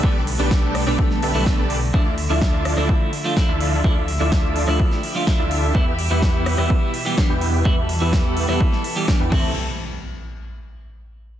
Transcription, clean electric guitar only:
\new Staff \with { instrumentName = "Clean electric guitar" } { \time 4/4 \key d \dorian \tempo 4 = 126 <b, g a b d'>16 r8 <b, g a b d'>4 <b, g a b d'>8. r16 <b, g a b e'>16 <b, g b d'>16 r8. | <f a d' e'>16 r8 <f a d' e''>4 <f a d' e'>8. r16 <f a d' f'>16 <a d' e'>16 r8. | <f a d' e'>16 r8 <f a d' e''>4 <f a d' e'>8. r16 <f a d' f'>16 e'16 r8. | <e g b e'>16 r8 <e g b e'>4 <e g b e'>8. r16 <e g b g'>16 <e g b d'>16 r8. |
<e g b e'>16 r8 <e g b e'>4 <e g b e'>8. r16 <e g b g'>16 <e d'>16 r16 <e a c' e'>8 | r1 | }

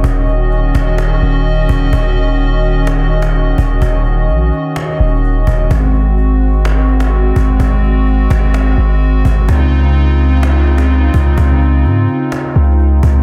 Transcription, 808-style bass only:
\new Staff \with { instrumentName = "808-style bass" } { \clef bass \time 4/4 \key aes \mixolydian \tempo 4 = 127 ees,,4. ees,,4 ees,,4 ees,,8 | ees,,2.~ ees,,8 ees,,8 | ees,,4 bes,,8 r4 ees,,4 ees,,8 | aes,,2.~ aes,,8 aes,,8 |
aes,,4. aes,,4 aes,,4 aes,,8 | des,2.~ des,8 des,8 | des,4 aes,8 r4 des,4 des,8 | }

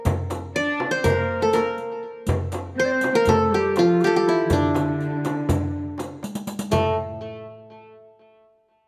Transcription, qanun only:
\new Staff \with { instrumentName = "Qanun" } { \time 9/8 \tempo 4. = 81 r4 d''8. c''16 bes'8. a'16 bes'8 r4 | r4 c''8. bes'16 a'8 g'8 f'8 g'32 a'32 g'16 e'8 | d'2.~ d'8 r4 | a8 r1 | }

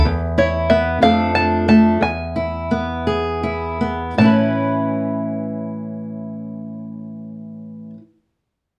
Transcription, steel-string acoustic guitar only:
\new Staff \with { instrumentName = "Steel-string acoustic guitar" } { \time 6/8 \key a \major \tempo 4. = 52 << { r8 e'8 b8 <f a d' a'>8 d'8 a8 | r8 e'8 b8 gis'8 e'8 b8 | <e cis' e' b'>2.~ | <e cis' e' b'>2. | } \\ { e,4. f,4. | e,2. | a,2.~ | a,2. | } >> }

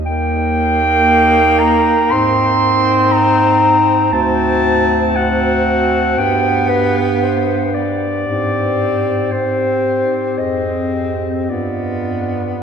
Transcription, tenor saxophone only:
\new Staff \with { instrumentName = "Tenor saxophone" } { \time 4/4 \key aes \lydian \tempo 4 = 58 bes2 c'2 | c'4 c'4 b4.~ b16 r16 | c'4 c'4 c'4 b4 | }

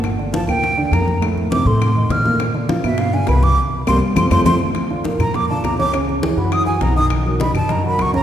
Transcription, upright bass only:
\new Staff \with { instrumentName = "Upright bass" } { \clef bass \time 4/4 \key f \mixolydian \tempo 4 = 204 g,,4. d,4. f,4~ | f,4. a,4. bes,4~ | bes,4. g,4. c,4 | r4 c,8 r8 f,8 f,8 f,8 r8 |
r4. f,4. des,4~ | des,4. ges,4. b,,4~ | b,,4. fis,4. des,4 | }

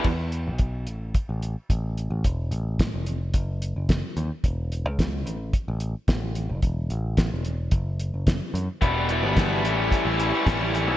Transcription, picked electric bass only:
\new Staff \with { instrumentName = "Picked electric bass" } { \clef bass \time 4/4 \key e \dorian \tempo 4 = 110 e,8. b,,8. a,,8 r16 a,,8 r16 a,,8. a,,16 | e,,8 a,,8. f,,8. fis,,8. fis,,8 r16 dis,16 r16 | e,,8. cis,8. a,,8 r16 a,,8 r16 a,,8. fis,,16 | e,,8 a,,8. e,,8. fis,,8. fis,,8 r16 fis,16 r16 |
e,,8. g,,8. a,,8 r16 a,,8 r16 a,,8. b,,16 | }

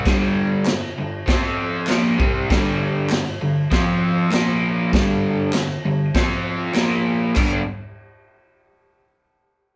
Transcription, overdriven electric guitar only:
\new Staff \with { instrumentName = "Overdriven electric guitar" } { \clef bass \time 4/4 \key f \lydian \tempo 4 = 98 <g, d g>4 <g, d>8 <g, d>8 <f c' f'>4 <bes, f bes>8 <c g c'>8 | <g, d g>4 <g, d>8 <g, d>8 <f c' f'>4 <bes, f bes>4 | <g, d g>4 <g, d>8 <g, d>8 <f c' f'>4 <bes, f bes>4 | <g, d g b d'>8 r2. r8 | }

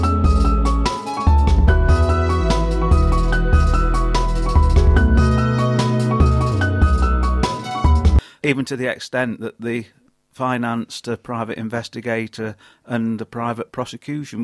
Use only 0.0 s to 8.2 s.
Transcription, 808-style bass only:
\new Staff \with { instrumentName = "808-style bass" } { \clef bass \time 4/4 \key e \major \tempo 4 = 146 e,8 a,,4. r4 cis,8 a,,16 a,,16 | e,,8 e,4~ e,16 gis,,4~ gis,,16 e,,4~ | e,,8 e,,2~ e,,8 e,,8 e,,16 e,,16 | b,,8 b,2~ b,8 b,8. fis,16~ |
fis,8 b,,4. r4 dis,8 b,,16 r16 | }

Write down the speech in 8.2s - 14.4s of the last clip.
even to the extent that the financed a private investigator and a private prosecution.